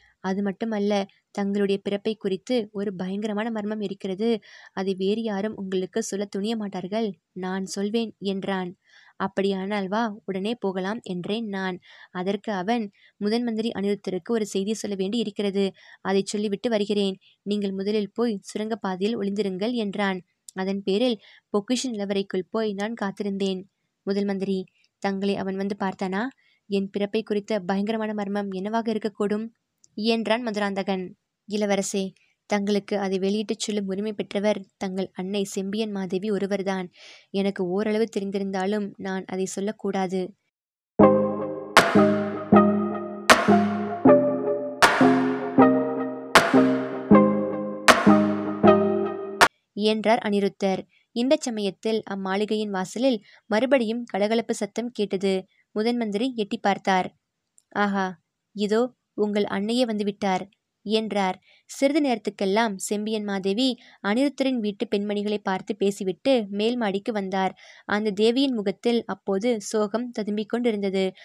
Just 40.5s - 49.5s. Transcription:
40.99 synth pluck G#3 D#4 G4
41.03 synth pluck C5
41.77 clap
41.95 synth pluck G#3 D#4 G4
41.99 synth pluck D#5
42.52 synth pluck G#3 F4 G4
42.56 synth pluck D#5
43.30 clap
43.48 synth pluck G#3 F4 G4 F5
44.05 synth pluck C4 F4 G#4 D5
44.83 clap
45.00 synth pluck C4 F4 G#4
45.04 synth pluck F5
45.58 synth pluck C4 G4 A#4
45.62 synth pluck D#5
46.36 clap
46.53 synth pluck C4 G4 A#4 D#5
47.11 synth pluck G#3 D#4 G4
47.15 synth pluck C5
47.89 clap
48.06 synth pluck G#3 D#4 G4
48.10 synth pluck D#5
48.63 synth pluck G#3 F4 G4
48.67 synth pluck D#5
49.42 clap

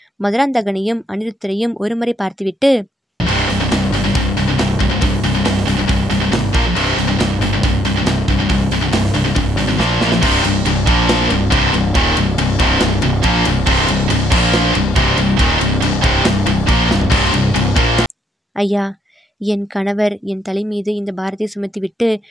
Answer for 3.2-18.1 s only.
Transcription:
3.26 picked electric bass C1, distorted electric guitar C2 G2 C3, crash
3.48 picked electric bass C1, distorted electric guitar C2 G2, open hi-hat
3.60 distorted electric guitar C2 G2
3.71 picked electric bass C1, distorted electric guitar C2 G2, snare, open hi-hat
3.92 picked electric bass G1, distorted electric guitar C2 G2, open hi-hat
4.04 distorted electric guitar C2 G2
4.15 picked electric bass C1, distorted electric guitar C2 G2, kick, open hi-hat
4.37 picked electric bass C1, distorted electric guitar C2 G2, open hi-hat
4.48 distorted electric guitar C2 G2
4.58 picked electric bass C1, distorted electric guitar C2 G2, snare, open hi-hat
4.79 picked electric bass C1, distorted electric guitar C2 G2, kick, open hi-hat
4.90 distorted electric guitar C2 G2
5.01 picked electric bass C1, distorted electric guitar C2 G2, kick, open hi-hat
5.24 picked electric bass C1, distorted electric guitar C2 G2, open hi-hat
5.35 distorted electric guitar C2 G2
5.45 picked electric bass C1, distorted electric guitar C2 G2, snare, open hi-hat
5.58 snare
5.67 picked electric bass C1, distorted electric guitar C2 G2, open hi-hat
5.79 distorted electric guitar C2 G2
5.88 picked electric bass C1, distorted electric guitar C2 G2, kick, open hi-hat
6.10 picked electric bass C1, distorted electric guitar C2 G2, open hi-hat
6.22 distorted electric guitar C2 G2
6.32 picked electric bass G#1, distorted electric guitar C2 G2, snare, open hi-hat
6.54 picked electric bass A#1, distorted electric guitar A#2 F3 A#3, kick, open hi-hat
6.65 distorted electric guitar A#2 F3
6.75 picked electric bass C1, distorted electric guitar C2 G2 C3, crash
6.97 picked electric bass C1, distorted electric guitar C2 G2, open hi-hat
7.08 distorted electric guitar C2 G2
7.19 picked electric bass C1, distorted electric guitar C2 G2, snare, open hi-hat
7.40 picked electric bass G1, distorted electric guitar C2 G2, open hi-hat
7.53 distorted electric guitar C2 G2
7.63 picked electric bass C1, distorted electric guitar C2 G2, kick, open hi-hat
7.83 picked electric bass C1, distorted electric guitar C2 G2, open hi-hat
7.97 distorted electric guitar C2 G2
8.05 picked electric bass C1, distorted electric guitar C2 G2, snare, open hi-hat
8.28 picked electric bass C1, distorted electric guitar C2 G2, kick, open hi-hat
8.40 distorted electric guitar C2 G2
8.50 picked electric bass C1, distorted electric guitar C2 G2, kick, open hi-hat
8.70 picked electric bass C1, distorted electric guitar C2 G2, open hi-hat
8.81 distorted electric guitar C2 G2
8.92 picked electric bass C1, distorted electric guitar C2 G2, snare, open hi-hat
9.05 snare
9.14 picked electric bass C1, distorted electric guitar C2 G2, open hi-hat
9.25 distorted electric guitar C2 G2
9.35 picked electric bass C1, distorted electric guitar C2 G2, kick, open hi-hat
9.57 picked electric bass G#1, distorted electric guitar C2 G2, open hi-hat
9.67 distorted electric guitar C2 G2
9.79 picked electric bass A#1, distorted electric guitar A#2 F3 A#3, snare
10.00 picked electric bass A#1, distorted electric guitar A#2 F3 A#3, snare
10.12 distorted electric guitar A#2 F3, snare
10.22 picked electric bass C1, distorted electric guitar C2 G2 C3, kick, crash
10.43 picked electric bass C1, distorted electric guitar C2 G2, ride
10.65 picked electric bass C1, distorted electric guitar C2 G2, ride
10.87 picked electric bass A#1, distorted electric guitar A#2 F3 A#3, kick, ride
11.09 snare, ride
11.30 picked electric bass C1, distorted electric guitar C2 G2, ride
11.50 picked electric bass C1, distorted electric guitar C2 G2 C3, kick, ride
11.73 picked electric bass C1, distorted electric guitar C2 G2, ride
11.95 picked electric bass D#1, distorted electric guitar D#2 A#2 D#3, kick, ride
12.17 picked electric bass C1, distorted electric guitar C2 G2, ride
12.38 picked electric bass C1, distorted electric guitar C2 G2, ride
12.59 picked electric bass C1, distorted electric guitar C2 G2 C3, kick, ride
12.80 picked electric bass C1, distorted electric guitar C2 G2, snare, ride
13.02 picked electric bass C1, distorted electric guitar C2 G2, ride
13.23 picked electric bass A#1, distorted electric guitar A#2 F3 A#3, kick, ride
13.45 picked electric bass C1, distorted electric guitar C2 G2, ride
13.66 picked electric bass C1, distorted electric guitar C2 G2 C3, kick, crash
13.88 picked electric bass C1, distorted electric guitar C2 G2, ride
14.10 picked electric bass C1, distorted electric guitar C2 G2, ride
14.32 picked electric bass A#1, distorted electric guitar A#2 F3 A#3, kick, crash
14.54 snare
14.74 picked electric bass C1, distorted electric guitar C2 G2, ride
14.96 picked electric bass C1, distorted electric guitar C2 G2 C3, kick, ride
15.17 picked electric bass C1, distorted electric guitar C2 G2, ride
15.39 picked electric bass D#1, distorted electric guitar D#2 A#2 D#3, kick, ride
15.60 picked electric bass C1, distorted electric guitar C2 G2, ride
15.82 picked electric bass C1, distorted electric guitar C2 G2, ride
16.03 picked electric bass C1, distorted electric guitar C2 G2 C3, kick, ride
16.24 picked electric bass C1, distorted electric guitar C2 G2, snare, ride
16.46 picked electric bass C1, distorted electric guitar C2 G2, ride
16.67 picked electric bass A#1, distorted electric guitar A#2 F3 A#3, kick, ride
16.90 picked electric bass C1, distorted electric guitar C2 G2, snare
17.01 floor tom
17.10 picked electric bass C1, distorted electric guitar C2 G2 C3, kick, crash
17.32 picked electric bass C1, distorted electric guitar C2 G2, ride
17.54 picked electric bass C1, distorted electric guitar C2 G2, ride
17.76 picked electric bass A#1, distorted electric guitar A#2 F3 A#3, kick, ride
17.98 snare, ride

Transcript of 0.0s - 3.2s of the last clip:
மதுராந்தகனையும் அனிருத்தரையும் ஒருமுறை பார்த்துவிட்டு